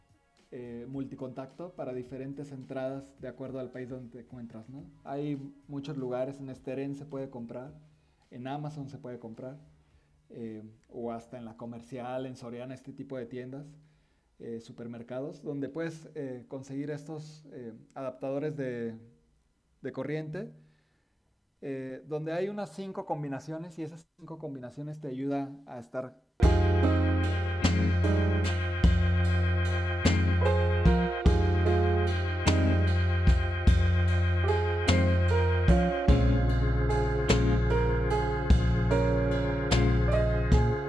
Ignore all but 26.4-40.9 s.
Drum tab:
RD |xxxxxxxxxxxx|xxxxxxxxxxxx|xxxxxxxxxxxx|
SD |---o-o---o--|---o-o---o--|---o-----o-o|
BD |o-----o----o|o----oo----o|o-----o----o|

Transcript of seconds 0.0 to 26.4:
eh, multicontacto para diferentes entradas de acuerdo al país donde te encuentras. ¿no? Hay muchos lugares, en Steren se puede comprar, en Amazon se puede comprar. Eh, o hasta en la comercial, en Soriana, este tipo de tiendas, eh, supermercados, donde puedes eh, conseguir estos adaptadores de, de corriente, donde hay unas cinco combinaciones y esas cinco combinaciones te ayudan a estar